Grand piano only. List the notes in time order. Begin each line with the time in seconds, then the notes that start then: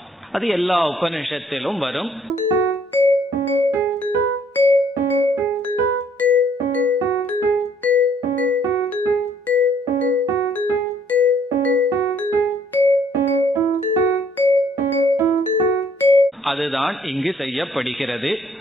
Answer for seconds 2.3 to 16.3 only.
2.51 F#4
3.33 C#4
3.73 G#4
4.15 B4
4.97 C#4
5.37 G#4
5.78 B4
6.60 C#4
7.01 F#4
7.42 G#4
8.23 C#4
8.64 F#4
9.06 G#4
9.87 C#4
10.28 F#4
10.69 G#4
11.51 C#4
11.92 F#4
12.33 G#4
13.15 C#4
13.55 E4
13.96 F#4
14.78 C#4
15.19 E4
15.60 F#4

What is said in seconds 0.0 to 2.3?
அது எல்லா உபனிஷத்திலும் வரும்.